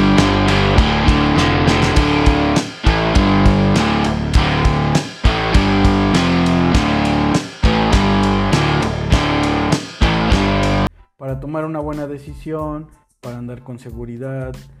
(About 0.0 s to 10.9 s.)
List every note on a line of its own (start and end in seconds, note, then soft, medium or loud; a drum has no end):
0.00 0.13 G1 loud
0.00 0.15 G2 medium
0.00 0.17 D3 medium
0.00 0.18 G3 loud
0.17 0.78 G1 loud
0.17 0.46 G2 medium
0.17 0.47 D3 medium
0.17 0.48 G3 medium
0.17 snare loud
0.17 ride loud
0.47 0.75 G2 medium
0.47 0.76 D3 medium
0.47 0.77 G3 medium
0.47 ride medium
0.75 1.31 D1 medium
0.75 1.03 D2 loud
0.75 1.04 A2 loud
0.75 1.05 D3 loud
0.75 kick loud
0.75 ride loud
1.04 1.34 D2 medium
1.04 1.35 A2 medium
1.04 1.36 D3 loud
1.08 kick medium
1.08 ride medium
1.35 1.90 F1 medium
1.35 1.66 D2 loud
1.35 1.67 A2 loud
1.35 1.67 D3 loud
1.35 snare medium
1.67 1.94 D2 medium
1.67 1.95 A2 medium
1.67 1.96 D3 loud
1.67 snare medium
1.83 snare loud
1.95 2.53 D1 medium
1.95 2.55 D2 medium
1.95 2.55 A2 medium
1.95 2.56 D3 loud
1.95 kick loud
1.95 ride loud
2.26 kick medium
2.26 ride medium
2.56 muted picked electric bass stroke soft
2.56 muted overdriven electric guitar stroke medium
2.56 snare loud
2.56 ride medium
2.84 3.14 A1 medium
2.84 3.14 A2 medium
2.84 3.14 E3 loud
2.84 3.15 A3 loud
2.84 kick medium
2.84 ride medium
3.15 3.71 G1 medium
3.15 3.74 G2 loud
3.15 3.74 D3 loud
3.15 3.75 G3 loud
3.15 kick loud
3.15 ride medium
3.46 kick medium
3.46 ride medium
3.75 4.03 D1 medium
3.75 4.04 D2 medium
3.75 4.05 A2 medium
3.75 4.05 D3 medium
3.75 snare loud
3.75 ride medium
4.04 4.33 D1 medium
4.04 4.30 D2 medium
4.04 4.30 A2 medium
4.04 ride medium
4.34 4.91 D1 medium
4.34 4.94 D2 medium
4.34 4.95 A2 loud
4.34 4.95 D3 loud
4.34 kick loud
4.34 ride medium
4.65 kick medium
4.65 ride medium
4.95 muted picked electric bass stroke soft
4.95 muted overdriven electric guitar stroke medium
4.95 snare loud
4.95 ride loud
5.24 5.52 A1 medium
5.24 5.52 A2 medium
5.24 5.53 E3 loud
5.24 5.54 A3 loud
5.24 kick medium
5.24 ride medium
5.52 6.11 G1 medium
5.52 6.12 G2 loud
5.52 6.13 D3 loud
5.52 6.13 G3 loud
5.52 kick loud
5.52 ride medium
5.85 kick medium
5.85 ride medium
6.12 6.69 F1 medium
6.12 6.72 F2 medium
6.12 6.72 C3 loud
6.12 6.73 F3 loud
6.12 snare loud
6.12 ride loud
6.46 ride medium
6.72 7.30 D1 medium
6.72 7.32 D2 medium
6.72 7.32 A2 medium
6.72 7.33 D3 loud
6.72 kick loud
6.72 snare loud
6.72 ride loud
7.05 ride medium
7.33 muted overdriven electric guitar stroke medium
7.33 muted picked electric bass stroke soft
7.33 snare loud
7.33 ride medium
7.64 7.91 A1 medium
7.64 7.90 A2 medium
7.64 7.91 E3 loud
7.64 7.92 A3 loud
7.64 kick medium
7.64 ride medium
7.91 8.49 G1 medium
7.91 8.51 G2 medium
7.91 8.51 D3 loud
7.91 8.52 G3 loud
7.91 kick loud
7.91 snare loud
7.91 ride medium
8.23 ride medium
8.52 8.80 D1 medium
8.52 8.81 D2 medium
8.52 8.81 A2 medium
8.52 8.82 D3 loud
8.52 snare loud
8.52 ride medium
8.81 9.10 D1 medium
8.81 9.07 D2 medium
8.81 9.07 A2 medium
8.81 ride medium
9.11 9.68 D1 medium
9.11 9.70 D2 loud
9.11 9.71 A2 medium
9.11 9.72 D3 loud
9.11 kick loud
9.11 snare loud
9.11 ride loud
9.43 ride medium
9.71 muted picked electric bass stroke soft
9.71 muted overdriven electric guitar stroke medium
9.71 snare loud
9.71 ride loud
10.01 10.30 A1 loud
10.01 10.28 A2 medium
10.01 10.29 E3 loud
10.01 10.30 A3 loud
10.01 kick medium
10.01 ride medium
10.29 10.87 G1 medium
10.29 10.87 G2 loud
10.29 10.87 D3 loud
10.29 10.87 G3 loud
10.29 kick loud
10.33 snare loud
10.33 ride medium
10.63 ride medium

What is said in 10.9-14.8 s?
para tomar una buena decisión, para andar con seguridad,